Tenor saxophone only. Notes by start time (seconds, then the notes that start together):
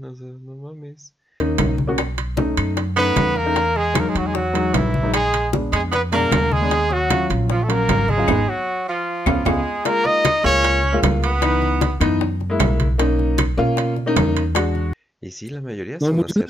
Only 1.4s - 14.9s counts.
2.96 B3
3.36 A#3
3.76 G#3
3.99 A#3
4.08 G#3
4.18 F#3
4.27 G#3
4.35 F#3
4.74 E3
5.13 G#3
5.72 G#3
5.92 B3
6.13 A#3
6.52 G#3
6.90 F#3
7.50 F3
7.62 A3
7.69 A#3
8.09 G#3
8.48 F#3
8.88 F3
9.46 G#3
9.85 A#3
10.05 D#4
10.44 C#4
11.24 B3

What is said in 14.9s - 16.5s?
Y sí, la mayoría No, son sonido.